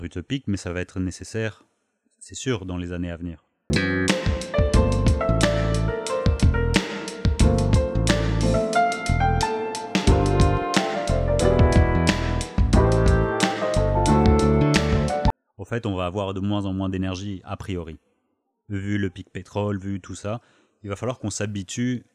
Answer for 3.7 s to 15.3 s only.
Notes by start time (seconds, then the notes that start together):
Already playing: E3 F#3 C4
3.73 F#2, closed hi-hat
4.08 C5, finger snap, snare, closed hi-hat
4.26 kick
4.41 closed hi-hat
4.54 D5
4.59 kick
4.74 G1 F3 A3 A#3 C4 C5, kick, closed hi-hat
4.92 closed hi-hat
5.07 kick, closed hi-hat
5.21 E5
5.29 A1
5.41 D5, finger snap, snare, closed hi-hat
5.74 closed hi-hat
5.88 A#4
6.07 C5, closed hi-hat
6.26 kick
6.40 kick, closed hi-hat
6.44 E1
6.54 A#4
6.74 finger snap, snare, closed hi-hat
7.08 closed hi-hat
7.25 kick
7.39 G1 F3 A3 A#3 C4, kick, closed hi-hat
7.58 closed hi-hat
7.73 C5, kick, closed hi-hat
7.95 A1
8.07 D5, finger snap, snare, closed hi-hat
8.41 F3 A3 A#3 C4, open hi-hat
8.54 E5
8.73 F5, closed hi-hat
8.92 closed hi-hat
9.06 E1, closed hi-hat
9.20 G5
9.41 A5, closed hi-hat
9.75 closed hi-hat
9.95 snare
10.07 G1 D3 G3 C4 D4 F4 A4, kick, closed hi-hat
10.11 A#4 C5
10.26 closed hi-hat
10.40 kick, closed hi-hat
10.61 muted fingered electric bass stroke
10.74 E5 G5, finger snap, snare, closed hi-hat
10.94 D5 F5
11.08 F1 C5 E5, closed hi-hat
11.28 A#4 D5
11.39 E1 B2 E3 G#3 B3 E4 F#4, closed hi-hat
11.44 G4 D5
11.50 G#4
11.59 kick
11.72 kick, closed hi-hat
11.77 E1
11.95 E2
12.07 E1, finger snap, snare, closed hi-hat
12.41 closed hi-hat
12.58 G#1, kick
12.73 A1 A2 D#3 A3 C4 D#4 G4, kick, closed hi-hat
12.78 B4
12.84 C5
12.92 closed hi-hat
13.06 kick, closed hi-hat
13.28 muted fingered electric bass stroke
13.40 D#5 G5, finger snap, snare, closed hi-hat
13.61 C5 D#5
13.74 G1 A4 C5, closed hi-hat
13.95 F4 A4
14.06 D2 D3 F#3 A3 D4 E4 A4, closed hi-hat
14.10 F#4 C5
14.26 kick
14.39 D2, closed hi-hat
14.61 D3
14.74 D2 D5, finger snap, snare, closed hi-hat
14.93 C5 E5, kick
15.08 D5 F#5, closed hi-hat
15.25 F#1, kick